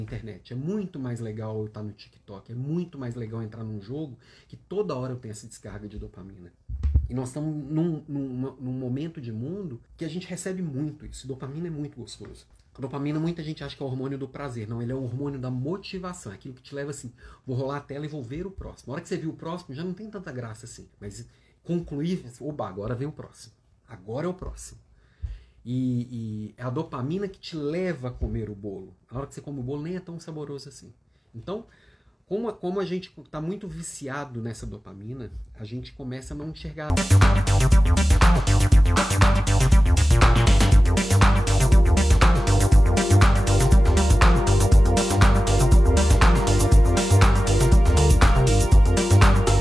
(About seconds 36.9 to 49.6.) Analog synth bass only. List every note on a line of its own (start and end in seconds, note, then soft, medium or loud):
37.10 37.41 G2 medium
37.47 37.79 G1 medium
37.85 38.16 D2 medium
38.22 38.31 G1 medium
38.47 38.65 G1 medium
38.72 38.81 G1 medium
39.10 39.41 G2 medium
39.47 39.79 G1 medium
39.86 40.16 D2 medium
40.22 40.31 D1 loud
40.47 40.65 G1 medium
40.72 40.81 G1 loud
41.11 41.42 G2 medium
41.47 41.79 G1 medium
41.85 42.16 D2 medium
42.22 42.31 G1 medium
42.47 42.65 G1 medium
42.72 42.81 G1 loud
43.10 43.41 G2 medium
43.47 43.79 G1 medium
43.85 44.16 D2 medium
44.22 44.31 G1 medium
44.47 44.65 G1 medium
44.72 44.81 G1 loud
45.10 45.41 G2 medium
45.47 45.79 G1 loud
45.85 46.16 D2 medium
46.22 46.31 G1 medium
46.47 46.65 G1 medium
46.72 46.81 G1 loud
47.10 47.41 G2 medium
47.47 47.79 G1 loud
47.86 48.16 D2 medium
48.22 48.40 D1 loud
48.47 48.65 G1 medium
48.72 48.81 G1 medium
49.11 49.41 G2 medium
49.47 49.60 G1 medium